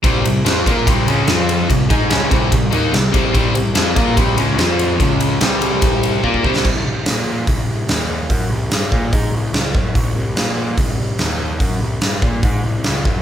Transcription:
<<
  \new Staff \with { instrumentName = "Overdriven electric guitar" } { \clef bass \time 4/4 \key f \mixolydian \tempo 4 = 145 <c g c'>8 <c g>8 <f c' f'>8 <bes f' bes'>8 <c g c'>8 <des aes des'>8 <f c' f'>4 | <c g>8 <aes ees' aes'>8 <des aes des'>8 <c g c'>8 <c g>8 <ees bes ees'>8 <c g>8 <c g c'>8 | <c g c'>8 <c g>8 <f c' f'>8 <bes f' bes'>8 <c g c'>8 <des aes des'>8 <f c' f'>4 | <des aes des'>4 <c g c'>2 <bes f' bes'>8 <c g c'>8 |
r1 | r1 | r1 | r1 | }
  \new Staff \with { instrumentName = "Overdriven electric guitar" } { \clef bass \time 4/4 \key f \mixolydian <c g c'>8 <c g>8 <f c' f'>8 <bes f' bes'>8 <c g c'>8 <des aes des'>8 <f c' f'>4 | <c g>8 <aes ees' aes'>8 <des aes des'>8 <c g c'>8 <c g>8 <ees bes ees'>8 <c g>8 <c g c'>8 | <c g c'>8 <c g>8 <f c' f'>8 <bes f' bes'>8 <c g c'>8 <des aes des'>8 <f c' f'>4 | <des aes des'>4 <c g c'>2 <bes f' bes'>8 <c g c'>8 |
r1 | r1 | r1 | r1 | }
  \new Staff \with { instrumentName = "Picked electric bass" } { \clef bass \time 4/4 \key f \mixolydian c,8 c,8 f,8 bes,8 c,8 des,8 f,4 | c,8 aes,8 des,8 c,8 c,8 ees,8 c,8 c,8 | c,8 c,8 f,8 bes,8 c,8 des,8 f,4 | des,4 c,2 bes,8 c,8 |
c,8 c,8 bes,4 c,8 c,8 ees,4 | fis,8 c,8 g,8 bes,8 aes,8 c,8 des,8 fis,8 | c,8 c,8 bes,4 c,8 c,8 ees,4 | fis,8 c,8 g,8 bes,8 aes,8 c,8 des,8 fis,8 | }
  \new DrumStaff \with { instrumentName = "Drums" } \drummode { \time 4/4 <bd cymr>8 cymr8 <cymr sn>8 <bd cymr>8 <bd cymr>8 cymr8 <cymr sn>8 cymr8 | <bd cymr>8 <bd cymr>8 <cymr sn>8 <bd cymr>8 <bd cymr>8 cymr8 <cymr sn>8 <bd cymr>8 | <bd cymr>8 cymr8 <cymr sn>8 <bd cymr>8 <bd cymr>8 cymr8 <cymr sn>8 cymr8 | <bd cymr>8 cymr8 <cymr sn>8 cymr8 <bd cymr>8 cymr8 bd16 bd16 bd16 sn16 |
<cymc bd>4 <hho sn>4 <hho bd>4 <hho sn>4 | <hho bd>4 <hho sn>8 bd8 <hho bd>4 <hho sn>8 bd8 | <hho bd>4 <hho sn>4 <hho bd>4 <hho sn>4 | <hho bd>4 <hho sn>8 bd8 <hho bd>4 <hho sn>8 bd8 | }
>>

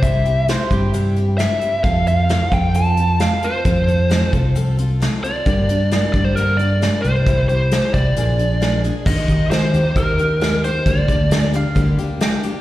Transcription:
<<
  \new Staff \with { instrumentName = "Mandolin" } { \time 4/4 \key f \major \tempo 4 = 133 r4 c''8 g'4~ g'16 r4 r16 | r1 | r1 | r1 |
r1 | \key ees \lydian r1 | r4. f''4. g''8 r8 | }
  \new Staff \with { instrumentName = "Lead electric guitar" } { \time 4/4 \key f \major e''4 r2 e''4 | f''8 f''4 g''8 a''4 f''8 c''8~ | c''4. r2 d''8~ | d''4. d''16 c''16 bes'8 d''4 c''8~ |
c''8 c''4 d''2 r8 | \key ees \lydian ees''4 c''4 bes'4. c''8 | d''4. r2 r8 | }
  \new Staff \with { instrumentName = "Steel-string acoustic guitar" } { \time 4/4 \key f \major <c g c' e' g'>8 <c' e' g'>8 <g c' e' g'>8 <c' e' g'>8 <c g c' e' g'>8 <c' e' g'>8 <g c' e' g'>8 <c' e' g'>8 | <f c' f' a'>8 <c' f' a'>8 <f c' f' a'>8 <c' f' a'>8 <f c' f' a'>8 <c' f' a'>8 <f c' f' a'>8 <c' f' a'>8 | <f c' f' a'>8 <c' f' a'>8 <f c' f' a'>8 <c' f' a'>8 <f c' f' a'>8 <c' f' a'>8 <f c' f' a'>8 <c' f' a'>8 | <g, d g bes d' g'>8 <g bes d' g'>8 <g bes d' g'>8 <g bes d' g'>8 <g, d g bes d' g'>8 <g bes d' g'>8 <g bes d' g'>8 <c' e' g'>8 |
<c g c' e' g'>8 <c' e' g'>8 <g c' e' g'>8 <c' e' g'>8 <bes, d f bes d' aes'>8 <f bes d' aes'>8 <f bes d' aes'>8 <f bes d' aes'>8 | \key ees \lydian <ees g bes ees' g'>8 <bes ees' g'>8 <g bes ees' g'>8 <bes ees' g'>8 <ees g bes ees' g'>8 <bes ees' g'>8 <g bes ees' g'>8 <bes ees' g'>8 | <d g bes d' g'>8 <bes d' g'>8 <g bes d' g'>8 <bes d' g'>8 <d g bes d' g'>8 <bes d' g'>8 <g bes d' g'>8 <bes d' g'>8 | }
  \new Staff \with { instrumentName = "Fingered electric bass" } { \clef bass \time 4/4 \key f \major c,4. g,2 r8 | f,4. f,2 r8 | f,4. c,2 r8 | g,4. g,2 c,8~ |
c,4. c,8 bes,,2 | \key ees \lydian ees,8 ees4 ees,8 ees,2 | d,8 d,4. d,8 r4. | }
  \new DrumStaff \with { instrumentName = "Drums" } \drummode { \time 4/4 <hh bd>8 hh8 <hh sn>8 <hh bd>8 hh8 hh8 <hh sn>8 hh8 | <hh bd>8 hh8 <hh sn>8 <hh bd>8 hh8 hh8 <hh sn>8 hh8 | <hh bd>8 hh8 <hh sn>8 <hh bd>8 hh8 hh8 <hh sn>8 hh8 | <hh bd>8 hh8 <hh sn>8 <hh bd>8 hh8 hh8 <hh sn>8 hh8 |
<hh bd>8 hh8 <hh sn>8 <hh bd>8 hh8 hh8 <hh sn>8 hh8 | <cymc bd>8 <hh bd>8 <hh sn>8 hh8 <hh bd>8 hh8 <hh sn>8 hh8 | <hh bd>8 <hh bd>8 <hh sn>8 hh8 <hh bd>8 hh8 <hh sn>8 hh8 | }
>>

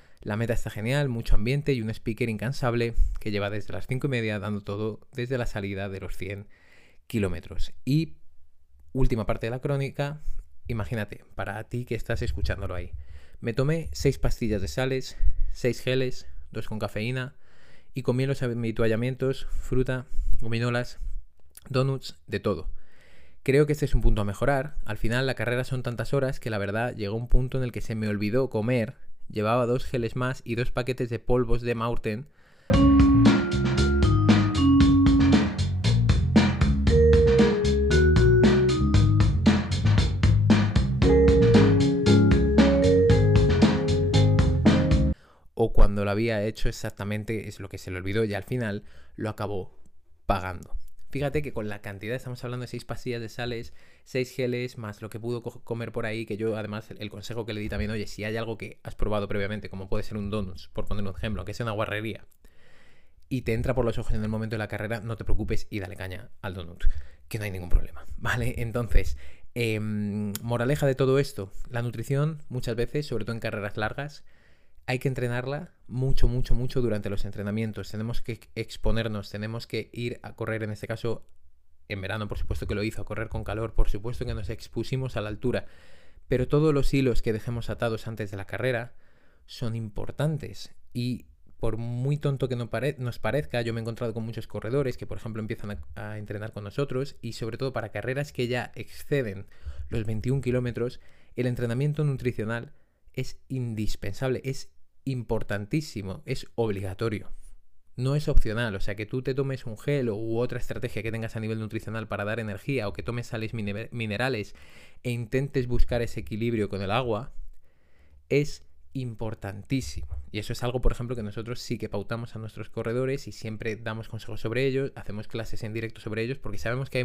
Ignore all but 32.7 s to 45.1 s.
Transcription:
<<
  \new Staff \with { instrumentName = "Vibraphone" } { \time 4/4 \key des \major \tempo 4 = 116 des'4 f'4 f'8 ees'4 des'8~ | des'4 r2. | bes'4 aes'4 ges'8 ges'4 ees'8~ | ees'8 r2. r8 |
bes'4 aes'4 f'8 aes'8 des''8 bes'8 | aes'2 r2 | }
  \new Staff \with { instrumentName = "Reed electric piano" } { \time 4/4 \key des \major des''16 r2. r8. | r1 | r1 | r1 |
<f des' ges' aes'>4 <fes f des' aes'>4 <f des' aes'>4 <f des' aes'>4 | <ees c' aes'>4 <ees bes c' aes'>4 <ees c' aes'>4 <ees ces' c' ees'>4 | }
  \new Staff \with { instrumentName = "Fingered electric bass" } { \clef bass \time 4/4 \key des \major des,8. bes,,16 r8 c,8 des,8 aes,,4 f,,8 | ges,,8. f,,16 r8 ges,,8 bes,,8 f,,4 des,8 | ees,8. c,16 r8 des,8 ees,8 bes,,8 c,8. des,16 | aes,,8. f,,8 r16 ges,,16 aes,,16 ges,,8 aes,,4 c,8 |
des,8. bes,,16 aes,,8 des8 aes,8 des,4 ges,,8 | aes,,8. f,,16 r8 ges,,8 aes,,8 f,,4 des,8 | }
  \new DrumStaff \with { instrumentName = "Drums" } \drummode { \time 4/4 <hh bd>8 <hh bd>8 <hh sn>8 hh16 sn16 hh8 <hh bd>8 <hh sn>8 hh8 | <hh bd>8 <hh bd>16 sn16 <hh sn>8 hh8 hh8 <hh bd>8 <hh sn>8 <hh bd>8 | <hh bd>8 <hh bd>16 sn16 <hh sn>8 hh8 hh8 <hh bd>8 <hh sn>8 hh8 | <hh bd>8 <hh bd>8 <hh sn>8 hh16 sn16 <hh bd>8 <hh bd>8 <hh sn>8 <hh bd>8 |
<hh bd>8 <hh bd>16 sn16 <hh sn>8 hh8 hh8 <hh bd>8 <hh sn>8 hh8 | <hh bd>8 <hh bd>16 sn16 <hh sn>8 hh8 hh8 <hh bd>8 <hh sn>8 <hh bd>8 | }
>>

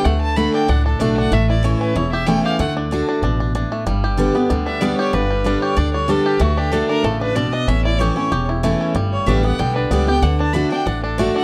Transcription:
<<
  \new Staff \with { instrumentName = "Fiddle" } { \time 4/4 \key d \major \tempo 4 = 189 fis''8 a''8 b''8 g''8 fis''8 a'8 d''8 fis''8 | e''8 d''8 cis''8 b'8 cis''8 e''8 g''8 f''8 | fis''8 r2. r8 | r2 r8 e''8 d''8 cis''8 |
b'4. cis''8 d''8 cis''8 a'8 g'8 | fis'8 g'8 a'8 bes'8 a'8 b'8 d''8 ees''8 | e''8 d''8 cis''8 cis''4 r4. | r8 cis''8 e''8 fis''8 g''8 b'8 d''8 g''8 |
fis''8 a''8 b''8 g''8 fis''8 a'8 d''8 fis''8 | }
  \new Staff \with { instrumentName = "Five-string banjo" } { \time 4/4 \key d \major a4 a8 d'8 d'8 d'8 a8 d'8 | a8 e'8 a8 cis'8 e'8 g'8 a8 g'8 | a8 d'8 d'8 d'8 d'8 d'8 d'8 a8 | g8 g'8 d'8 b8 g8 d'8 b8 g'8 |
d'8 g8 d'8 g'8 d'8 g8 d'8 g'8 | a8 d'8 d'8 d'8 a8 d'8 d'8 d'8 | cis'8 e'8 g'8 cis'8 g'8 e'8 a8 cis'8 | g4 d'8 b8 g8 d'8 b8 g'8 |
d'8 d'8 d'8 d'8 d'8 d'8 a8 d'8 | }
  \new Staff \with { instrumentName = "Steel-string acoustic guitar" } { \time 4/4 \key d \major << { r4 <d a d' fis'>4 r4 <d a d' fis'>4 | r4 <e a cis' e'>4 r4 <e a cis' e'>4 | r4 <d a d' fis'>4 r2 | r4 <d g b g'>8 <b g'>8 r4 <d g b g'>4 |
r4 <d g b g'>4 r4 <d g b g'>4 | r4 <d a d' fis'>4 r2 | r4 <e a cis' e'>8 <cis' e'>8 r4 <e a cis' e'>4 | r4 <d g b g'>8 <b g'>8 r4 <d g b g'>8 <b g'>8 |
r4 <d a d' fis'>8 <d' fis'>8 r4 <d a d' fis'>4 | } \\ { d2 a,2 | a,2 e,2 | d2 b,4 a,4 | g,2 d2 |
g,2 d2 | d2 cis4 b,4 | a,2 e,2 | g,2 d2 |
d2 a,2 | } >> }
  \new Staff \with { instrumentName = "Upright bass" } { \clef bass \time 4/4 \key d \major d,2 cis,4 b,,4 | a,,2 e,,2 | d,2 a,,2 | g,,2 d,2 |
g,,2 d,2 | d,2 a,,2 | a,,2 e,,2 | g,,4 a,,4 b,,4 cis,4 |
d,2 a,,2 | }
>>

